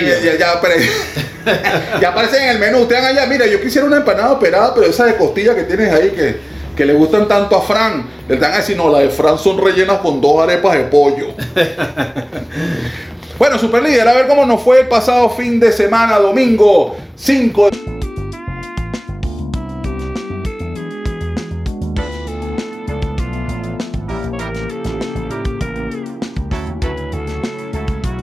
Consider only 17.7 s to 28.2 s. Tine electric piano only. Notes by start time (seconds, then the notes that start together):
Already playing: A3 B3 D4 F4
19.22 A3 B3 D4 F4
19.53 G3 B3 D4 E4
19.83 G3 B3 D4 E4
20.75 F#3 B3 D4 F#4
20.81 G#3
21.65 G#3 B3 D4 F#4
21.96 A3 B3 E4 F4
22.41 A3 B3 E4 G#5
23.33 A3 B3 F4 E5
24.08 A#3 C#4 E4 G4
24.84 A#3 C#4 E4 F4
24.92 G4
25.75 A#3 C#4 E4 A#4
26.50 A3 C#4 E4 F#4
27.26 A3 C#4 E4 F#4
28.18 A3 C#4 E4 F#4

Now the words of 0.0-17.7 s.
Ya, ya, ya, ya aparecen en el menú. Ustedes allá, mira, yo quisiera una empanada operada, pero esa de costilla que tienes ahí que, que le gustan tanto a Fran. Le dan a decir, no, las de Fran son rellenas con dos arepas de pollo. bueno, super líder, a ver cómo nos fue el pasado fin de semana, domingo 5